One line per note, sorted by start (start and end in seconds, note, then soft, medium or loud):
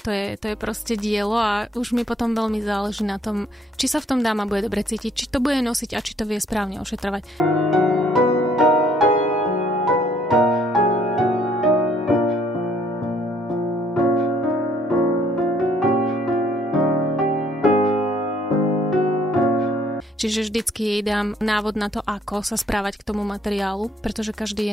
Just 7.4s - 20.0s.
7.40 10.28 G#2 medium
7.40 8.98 D#3 soft
7.40 7.70 F4 medium
7.40 7.73 F#4 medium
7.40 8.17 B4 medium
7.40 8.60 D#5 medium
7.40 7.74 F5 medium
7.40 7.73 F#5 loud
7.73 9.41 F#3 medium
7.73 8.13 F#4 medium
7.73 8.17 F#5 medium
8.15 9.84 B3 soft
8.15 8.57 B4 medium
8.15 8.60 B5 loud
8.58 10.28 D#4 soft
8.58 8.99 A#4 medium
8.58 9.00 D#5 medium
8.58 8.99 F#5 medium
8.58 9.03 A#5 medium
9.01 9.85 G#4 medium
9.01 9.85 B4 medium
9.01 9.90 G#5 medium
9.45 10.30 F#3 soft
9.87 10.30 B4 medium
9.87 10.29 B5 medium
10.30 11.17 A#2 medium
10.30 10.73 A#4 medium
10.30 10.73 D#5 medium
10.30 10.73 F#5 medium
10.30 10.77 A#5 medium
10.75 11.61 F#3 soft
10.75 11.17 G#4 medium
10.75 11.20 G#5 medium
11.18 12.05 A#2 soft
11.18 11.61 F#4 medium
11.18 11.64 F#5 medium
11.63 12.07 F#3 soft
11.63 12.06 D#4 medium
11.63 12.10 D#5 medium
12.07 13.00 A#2 medium
12.07 13.46 D4 soft
12.07 13.46 F4 soft
12.07 13.46 A#4 soft
12.07 13.45 D5 medium
12.55 13.48 F3 soft
13.01 13.94 A#2 soft
13.50 13.96 F3 soft
13.96 15.79 A#2 soft
13.96 14.90 C#4 soft
13.96 14.45 F4 medium
14.43 14.92 D#4 medium
14.90 15.80 F3 soft
14.90 15.80 A#3 soft
14.90 15.81 C#4 soft
14.90 15.36 F4 medium
15.38 15.61 F4 medium
15.59 15.83 F#4 medium
15.82 17.60 A#2 soft
15.82 16.72 C#4 soft
15.82 16.29 G4 medium
16.27 16.75 F4 medium
16.73 17.60 D#3 soft
16.73 17.61 G3 soft
16.73 17.61 C#4 soft
16.73 17.16 D#4 medium
17.19 17.60 G4 medium
17.63 19.32 G#2 medium
17.63 18.50 C4 medium
17.63 18.47 G#4 medium
18.50 19.34 D#3 soft
18.50 19.34 G#3 soft
18.50 19.34 C4 soft
18.92 19.37 F#4 medium
19.34 20.00 A#2 soft
19.34 20.00 C#4 medium
19.34 20.00 F4 medium